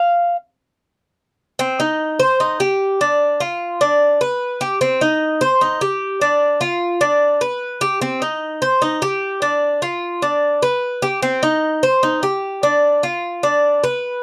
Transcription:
Already playing: F5
1.59 C4
1.80 D#4
2.19 C5
2.40 D#4
2.60 G4
3.01 D4
3.40 F4
3.81 D4
4.21 B4
4.61 G4
4.81 C4
5.01 D#4
5.41 C5
5.61 D#4
5.81 G4
6.21 D4
6.61 F4
7.01 D4
7.41 B4
7.81 G4
8.01 C4
8.22 D#4
8.62 C5
8.82 D#4
9.02 G4
9.42 D4
9.82 F4
10.22 D4
10.62 B4
11.02 G4
11.22 C4
11.43 D#4
11.83 C5
12.03 D#4
12.23 G4
12.63 D4
13.03 F4
13.43 D4
13.84 B4

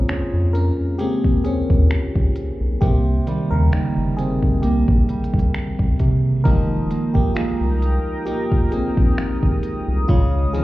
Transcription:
Already playing: C#3 G#3 A#3 C4 F4 G#4
0.09 F2 C#4 G#4 C5, finger snap, closed hi-hat
0.33 F2
0.53 C#4 A#4, closed hi-hat
0.98 C#3 G#3 A#3 C4 G4 G#4, closed hi-hat
1.24 kick
1.44 D#2 C4 C#4 G#4, closed hi-hat
1.70 D#2, kick
1.91 C#2, finger snap, closed hi-hat
2.15 C#2, kick
2.36 closed hi-hat
2.61 B1
2.81 C2 C3 A#3 G4, kick, closed hi-hat
3.27 D#3 G3 A#3 G4, closed hi-hat
3.50 D#2 C#3 A#4
3.73 G1 G3 A#3 D#4, finger snap, closed hi-hat
3.97 G1
4.17 C4 G#4, closed hi-hat
4.42 kick
4.62 C2 A#3 G4, closed hi-hat
4.88 A#1, kick
5.09 G3, closed hi-hat
5.24 closed hi-hat
5.34 C2, kick
5.39 closed hi-hat
5.54 C2, finger snap, closed hi-hat
5.79 C2, kick
5.99 C3, kick, closed hi-hat
6.44 F1 D#3 F3 G#3 A#3 D#4 G4 A#4 G5 A#5 D#6, kick, closed hi-hat
6.91 A#3, closed hi-hat
7.14 G#1 A#3 G4, kick
7.35 C2 G#3 A#3 D#4 F4 G#4, finger snap, closed hi-hat
7.61 C2
7.82 closed hi-hat
8.25 A#3 D#4 G4, closed hi-hat
8.52 kick
8.71 A#1 A#3 C4 G#4, closed hi-hat
8.97 A#1, kick
9.18 G#1, finger snap, closed hi-hat
9.43 G#1, kick
9.63 closed hi-hat
9.88 C2
10.08 C#2 C#3 G#3 F4 D#5 F5, kick, closed hi-hat
10.53 D#3 F3 C4 G#4, closed hi-hat

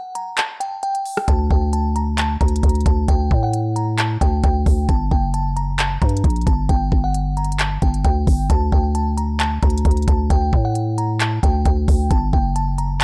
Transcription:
Already playing: F#5
0.15 A#5, closed hi-hat
0.38 A5, clap, closed hi-hat
0.60 G5, closed hi-hat
0.83 G5, closed hi-hat
0.95 closed hi-hat
1.06 open hi-hat
1.17 cross-stick
1.28 D2 A5, kick, closed hi-hat
1.51 D2 G5, kick
1.73 A5, closed hi-hat
1.96 A#5, closed hi-hat
2.18 A5, clap, closed hi-hat
2.41 D2 A#5, kick, closed hi-hat
2.48 closed hi-hat
2.56 closed hi-hat
2.63 D2, kick, closed hi-hat
2.69 closed hi-hat
2.75 closed hi-hat
2.81 closed hi-hat
2.86 D2 A5, kick, closed hi-hat
3.08 D2 G5, kick, closed hi-hat
3.31 A2, kick
3.43 F#5
3.53 closed hi-hat
3.76 A#5, closed hi-hat
3.98 A5, clap, closed hi-hat
4.21 D2 G5, kick, closed hi-hat
4.44 D2 G5, kick, closed hi-hat
4.66 D2, kick, open hi-hat
4.89 G1 A5, kick, closed hi-hat
5.11 F#1 G5, kick
5.34 A5, closed hi-hat
5.56 A#5, closed hi-hat
5.79 A5, clap, closed hi-hat
6.02 G2 A#5, kick, closed hi-hat
6.09 closed hi-hat
6.17 closed hi-hat
6.24 A#1, kick, closed hi-hat
6.30 closed hi-hat
6.36 closed hi-hat
6.41 closed hi-hat
6.47 G1 A5, kick, closed hi-hat
6.69 G1 G5, kick, closed hi-hat
6.92 G1, kick
7.04 F#5
7.14 closed hi-hat
7.37 A#5, closed hi-hat
7.44 closed hi-hat
7.52 closed hi-hat
7.59 A5, clap, closed hi-hat
7.82 G1 G5, kick, closed hi-hat
7.94 closed hi-hat
8.04 D2 G5, kick, closed hi-hat
8.27 G1, kick, open hi-hat
8.50 D2 A5, kick, closed hi-hat
8.72 D2 G5, kick
8.95 A5, closed hi-hat
9.17 A#5, closed hi-hat
9.40 A5, clap, closed hi-hat
9.63 D2 A#5, kick, closed hi-hat
9.70 closed hi-hat
9.78 closed hi-hat
9.85 D2, kick, closed hi-hat
9.91 closed hi-hat
9.97 closed hi-hat
10.02 closed hi-hat
10.08 D2 A5, kick, closed hi-hat
10.30 D2 G5, kick, closed hi-hat
10.53 A2, kick
10.65 F#5
10.75 closed hi-hat
10.98 A#5, closed hi-hat
11.20 A5, clap, closed hi-hat
11.43 D2 G5, kick, closed hi-hat
11.65 D2 G5, kick, closed hi-hat
11.88 D2, kick, open hi-hat
12.11 G1 A5, kick, closed hi-hat
12.33 F#1 G5, kick
12.56 A5, closed hi-hat
12.78 A#5, closed hi-hat

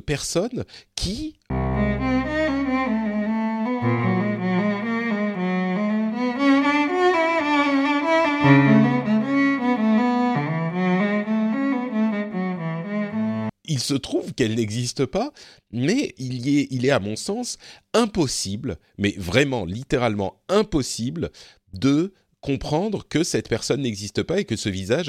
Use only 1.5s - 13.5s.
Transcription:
Already playing: C2
1.74 G#3
2.01 C4
2.27 D#4
2.47 C#4
2.67 C4
2.87 A3
3.06 G#3
3.25 A3
3.65 B3
3.82 A#2
4.02 F#3
4.20 G#3
4.40 F#3
4.58 G#3
4.85 A#3
5.10 G#3
5.37 F#3
5.76 G#3
5.89 A3
6.13 B3
6.39 C#4
6.65 D4
6.90 F#4
7.14 E4
7.40 D4
7.66 C#4
7.85 D4
8.04 E4
8.24 D4
8.43 C#3
8.65 A3
8.83 B3
9.04 A3
9.24 C#4
9.61 B3
9.80 A3
9.97 B3
10.35 D3
10.48 E3
10.73 F#3
11.00 G#3
11.26 A3
11.52 C#4
11.72 B3
11.91 A3
12.12 G#3
12.32 F#3
12.59 E3
12.85 G#3
13.14 A2 A3

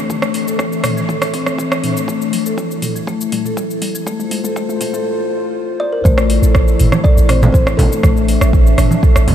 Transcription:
Already playing: A4
0.10 A3 D4 E5, kick, mid tom, cabasa
0.22 cross-stick, cabasa
0.34 open hi-hat, cabasa
0.48 A4, cabasa
0.59 E3, kick, cross-stick, cabasa
0.73 cabasa
0.84 cross-stick, mid tom, open hi-hat, cabasa
0.97 E3, cabasa
1.09 A4, kick, mid tom, cabasa
1.22 cross-stick, open hi-hat, cabasa
1.34 C4, kick, open hi-hat, cabasa
1.46 cross-stick, mid tom, cabasa
1.58 E3, kick, cabasa
1.72 cross-stick, cabasa
1.83 D4, mid tom, open hi-hat, cabasa
1.96 A3, cabasa
2.08 A3 E4, kick, mid tom, cabasa
2.22 cabasa
2.33 open hi-hat, mid tom, cabasa
2.46 A4, cabasa
2.57 E3, kick, mid tom, cabasa
2.71 cabasa
2.82 mid tom, open hi-hat, cabasa
2.96 E3, cabasa
3.07 A3, kick, mid tom, cabasa
3.21 cabasa
3.32 mid tom, open hi-hat, cabasa
3.45 A4, mid tom, cabasa
3.57 E3, kick, mid tom, cabasa
3.71 cabasa
3.82 open hi-hat, mid tom, cabasa
3.95 E3, cabasa
4.06 A2 A3 F4 C5, kick, mid tom, cabasa
4.19 mid tom, cabasa
4.31 open hi-hat, mid tom, cabasa
4.44 A4, mid tom, cabasa
4.56 A3, kick, mid tom, cabasa
4.69 mid tom, cabasa
4.81 mid tom, open hi-hat, cabasa
4.93 A4, mid tom, cabasa
5.80 D5
5.92 A#4
6.04 A1 A3 E4 A4 C5, kick, high conga, cabasa
6.18 cross-stick, cabasa
6.30 open hi-hat, cabasa
6.42 A1 A4, cabasa
6.55 E3, kick, cross-stick, cabasa
6.68 cabasa
6.79 G1, mid tom, open hi-hat, cabasa
6.92 E3, cross-stick, high conga, cabasa
7.04 A4 D5, kick, cabasa
7.17 A1, cabasa
7.29 C4 C5, cross-stick, mid tom, open hi-hat, cabasa
7.42 mid tom, high conga, low conga, cabasa
7.53 A1 E3 C5, kick, cabasa
7.67 cross-stick, cabasa
7.77 A1 D4 A4, open hi-hat, high conga, low conga, cabasa
7.92 A3, cabasa
8.03 A1 A3 D4 A4 E5, kick, cross-stick, high conga, cabasa
8.17 cabasa
8.28 open hi-hat, cabasa
8.41 A1 A4, cross-stick, cabasa
8.53 E3, kick, cabasa
8.67 cabasa
8.78 G1, cross-stick, mid tom, open hi-hat, cabasa
8.91 E3, high conga, cabasa
9.03 A4, kick, cabasa
9.16 A1, cross-stick, cabasa
9.27 C4, kick, open hi-hat, high conga, low conga, cabasa

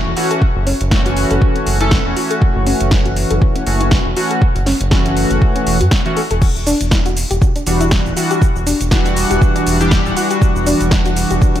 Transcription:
Already playing: E3 A3 C#4 F#4
0.06 E1
0.17 E3 A3 C#4 F#4, open hi-hat
0.31 A4, closed hi-hat
0.42 kick
0.56 F#1
0.66 C#4, open hi-hat
0.81 F#1, closed hi-hat
0.91 E3 A3 C#4 E4 F#4, kick, snare
1.06 F#4, closed hi-hat
1.17 open hi-hat
1.31 F#1 A4, closed hi-hat
1.42 kick
1.56 C#4, closed hi-hat
1.67 F#1, open hi-hat
1.81 E3 A3 C#4 E4 A4, closed hi-hat
1.91 kick, snare
2.05 E1 E3 A3 C#4 F#4
2.16 F#4, open hi-hat
2.30 A4, closed hi-hat
2.42 kick
2.56 F#1
2.66 C#4, open hi-hat
2.81 F#1, closed hi-hat
2.91 E4, kick, snare
3.05 F#4, closed hi-hat
3.16 open hi-hat
3.31 F#1 A4, closed hi-hat
3.42 kick
3.56 C#4, closed hi-hat
3.66 F#1 E3 A3 C#4 F#4, open hi-hat
3.81 E4, closed hi-hat
3.91 kick, snare
4.06 E1
4.16 E3 A3 C#4 F#4, open hi-hat
4.31 A4, closed hi-hat
4.42 kick
4.56 F#1, closed hi-hat
4.66 C#4, snare, open hi-hat
4.81 F#1, closed hi-hat
4.91 E3 A3 C#4 E4 F#4, kick, snare
5.06 F#4, closed hi-hat
5.17 open hi-hat
5.31 F#1 A4, closed hi-hat
5.42 kick
5.56 C#4, closed hi-hat
5.67 E1, open hi-hat
5.81 F#2 F#4, closed hi-hat
5.91 kick, snare
6.06 E3 A3 C#4 F#4, closed hi-hat
6.17 A4, open hi-hat
6.31 E1 A4, closed hi-hat
6.42 kick, crash, cabasa
6.56 E1, cabasa
6.67 D4, open hi-hat, cabasa
6.81 E1, closed hi-hat, cabasa
6.91 E4, kick, snare, cabasa
7.06 F#4, closed hi-hat, cabasa
7.17 open hi-hat, cabasa
7.31 E1 G4, closed hi-hat, cabasa
7.42 kick, cabasa
7.56 D4, closed hi-hat, cabasa
7.67 E1 E3 G3 D4 F#4, open hi-hat, cabasa
7.81 E4, closed hi-hat, cabasa
7.91 kick, snare, cabasa
8.06 D1, cabasa
8.16 E3 G3 D4 F#4, open hi-hat, cabasa
8.31 G4, closed hi-hat, cabasa
8.42 kick, cabasa
8.56 E1, cabasa
8.67 D4, open hi-hat, cabasa
8.81 E1, closed hi-hat, cabasa
8.91 E3 G3 D4 E4 F#4, kick, snare, cabasa
9.06 F#4, closed hi-hat, cabasa
9.17 open hi-hat, cabasa
9.31 E1 G4, closed hi-hat, cabasa
9.42 kick, cabasa
9.55 D4, closed hi-hat, cabasa
9.67 E1, open hi-hat, cabasa
9.80 E3 G3 D4 E4 G4, closed hi-hat, cabasa
9.91 kick, snare, cabasa
10.05 D1 E3 G3 D4 F#4, cabasa
10.17 F#4, open hi-hat, cabasa
10.31 G4, closed hi-hat, cabasa
10.42 kick, cabasa
10.56 E1, cabasa
10.66 D4, open hi-hat, cabasa
10.81 E1, closed hi-hat, cabasa
10.91 E4, kick, snare, cabasa
11.06 F#4, closed hi-hat, cabasa
11.16 open hi-hat, cabasa
11.31 E1 G4, closed hi-hat, cabasa
11.42 kick, cabasa
11.56 D4, closed hi-hat, cabasa

